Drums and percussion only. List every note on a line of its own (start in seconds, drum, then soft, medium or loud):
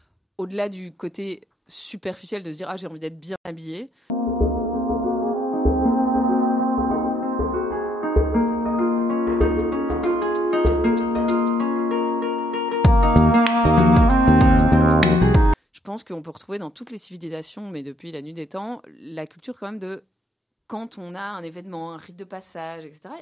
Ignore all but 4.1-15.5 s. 4.10 shaker soft
4.27 djembe slap medium
4.41 djembe slap medium
4.41 djembe bass medium
4.41 shaker medium
4.59 djembe tone medium
4.90 djembe tone medium
5.03 djembe slap soft
5.03 shaker medium
5.35 shaker soft
5.65 djembe slap soft
5.65 djembe bass medium
5.65 shaker medium
5.84 shaker soft
5.97 shaker soft
6.15 djembe slap soft
6.15 shaker soft
6.29 shaker medium
6.47 shaker soft
6.60 shaker soft
6.78 djembe tone medium
6.78 shaker soft
6.90 djembe slap medium
6.90 djembe tone medium
6.90 shaker medium
7.09 shaker soft
7.22 shaker soft
7.39 djembe tone medium
7.39 shaker soft
7.53 shaker medium
7.71 djembe slap soft
7.71 shaker soft
7.85 shaker soft
8.03 shaker soft
8.16 djembe slap soft
8.16 djembe bass medium
8.16 shaker medium
8.34 shaker soft
8.47 shaker soft
8.65 djembe slap soft
8.65 shaker soft
8.78 shaker medium
8.97 shaker soft
9.10 shaker soft
9.27 djembe slap medium
9.27 shaker soft
9.41 djembe slap medium
9.41 djembe bass medium
9.41 shaker medium
9.59 djembe tone medium
9.59 shaker soft
9.72 shaker soft
9.90 djembe tone medium
9.90 shaker soft
10.03 djembe slap soft
10.03 shaker medium
10.22 shaker soft
10.35 shaker soft
10.53 shaker soft
10.65 djembe slap soft
10.65 djembe bass medium
10.65 shaker medium
10.84 shaker soft
10.97 shaker soft
11.15 djembe slap soft
11.15 shaker soft
11.28 shaker medium
11.47 shaker soft
12.85 kick loud
12.85 shaker soft
13.03 shaker soft
13.16 shaker medium
13.34 shaker soft
13.47 finger snap medium
13.47 shaker soft
13.65 shaker soft
13.78 low conga medium
13.78 shaker medium
13.96 kick loud
13.96 shaker soft
14.10 shaker soft
14.28 shaker soft
14.41 kick loud
14.41 shaker medium
14.59 shaker soft
14.72 shaker soft
14.90 shaker soft
15.03 finger snap medium
15.03 low conga medium
15.03 shaker medium
15.22 shaker soft
15.34 kick loud
15.34 shaker soft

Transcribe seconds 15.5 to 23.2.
je pense qu'on peut retrouver dans toutes les civilisations, mais depuis la nuit des temps, la culture quand même de quand on a un événement, un rite de passage, etc.